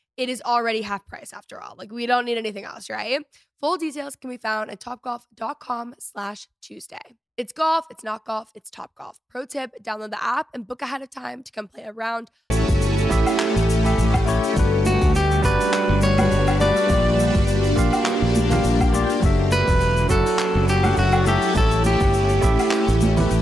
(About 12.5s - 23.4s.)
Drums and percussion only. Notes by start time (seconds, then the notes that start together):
12.52 shaker
12.68 kick, open hi-hat, shaker
12.82 open hi-hat, shaker
12.98 shaker
13.11 kick, shaker
13.27 open hi-hat, low woodblock, shaker
13.40 clap, shaker
13.57 shaker
13.70 shaker
13.85 open hi-hat, shaker
13.98 open hi-hat, shaker
14.14 kick, low woodblock, shaker
14.27 shaker
14.43 open hi-hat, shaker
14.56 kick, open hi-hat, shaker
14.85 high conga, shaker
15.01 kick, open hi-hat, shaker
15.15 open hi-hat, shaker
15.31 shaker
15.44 kick, shaker
15.60 open hi-hat, shaker
15.73 clap, shaker
16.01 shaker
16.18 open hi-hat, high conga, low woodblock, shaker
16.31 open hi-hat, shaker
16.47 low woodblock, shaker
16.60 high conga, shaker
16.76 open hi-hat, shaker
16.89 kick, open hi-hat, shaker
17.20 shaker
17.34 kick, open hi-hat, shaker
17.48 open hi-hat, shaker
17.64 shaker
17.77 kick, shaker
17.93 open hi-hat, low woodblock, shaker
18.06 clap, open hi-hat, shaker
18.35 high conga, shaker
18.51 open hi-hat, low conga, shaker
18.64 open hi-hat, shaker
18.81 kick, low woodblock, shaker
18.94 high conga, shaker
19.09 open hi-hat, shaker
19.23 kick, open hi-hat, shaker
19.52 high conga, shaker
19.68 kick, open hi-hat, shaker
19.80 open hi-hat, shaker
19.97 shaker
20.10 kick, shaker
20.26 open hi-hat, shaker
20.39 clap, open hi-hat, shaker
20.68 shaker
20.84 open hi-hat, high conga, low woodblock, shaker
20.96 open hi-hat, shaker
21.12 low woodblock, shaker
21.26 high conga, shaker
21.42 open hi-hat, shaker
21.55 kick, open hi-hat, shaker
21.71 shaker
21.84 high conga, shaker
22.00 kick, open hi-hat, shaker
22.13 open hi-hat, shaker
22.29 shaker
22.42 kick, shaker
22.59 open hi-hat, low woodblock, shaker
22.71 clap, open hi-hat, shaker
22.88 shaker
23.01 high conga, shaker
23.17 open hi-hat, low conga, shaker
23.31 open hi-hat, shaker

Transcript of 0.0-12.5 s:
it is already half price after all. Like we don't need anything else, right? Full details can be found at topgolf.com slash Tuesday. It's golf, it's not golf, it's Top Golf. Pro tip, download the app and book ahead of time to come play around